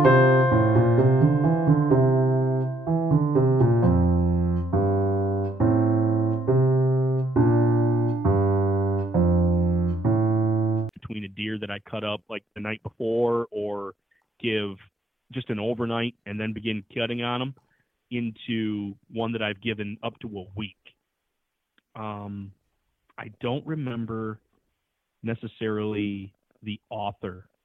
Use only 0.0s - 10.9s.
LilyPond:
<<
  \new Staff \with { instrumentName = "Grand piano" } { \time 4/4 \key f \major \tempo 4 = 66 << { c''2.~ c''8 r8 | r1 | r1 | } \\ { f'2 e'2 | c'2 c'2 | d'1 | } >> }
  \new Staff \with { instrumentName = "Grand piano" } { \clef bass \time 4/4 \key f \major c8 a,16 bes,16 c16 d16 e16 d16 c4 e16 d16 c16 bes,16 | f,4 g,4 a,4 c4 | bes,4 g,4 f,4 a,4 | }
>>